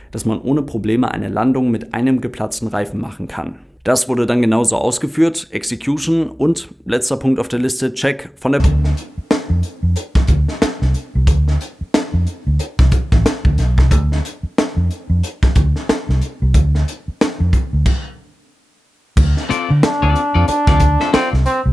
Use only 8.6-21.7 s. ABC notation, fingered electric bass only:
X:1
M:4/4
L:1/16
Q:"Swing 16ths" 1/4=91
K:Ddor
V:1 name="Fingered electric bass" clef=bass
D,,2 z3 F,, z F,, z2 D,, z2 C,, z C,, | D,,2 z3 F,, z D,, z C,, z A,,, z D,, B,,, C,, | D,,2 z3 F,, z F,, z2 D,, z2 C,, z C,, | D,,2 z3 F,, z D,, z8 |
D,, z2 D, z D,, z F,, z D,,2 z2 C,, z C,, |]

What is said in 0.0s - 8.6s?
dass man ohne Probleme eine Landung mit einem geplatzten Reifen machen kann. Das wurde dann genauso ausgeführt, Execution und letzter Punkt auf der Liste, Check von der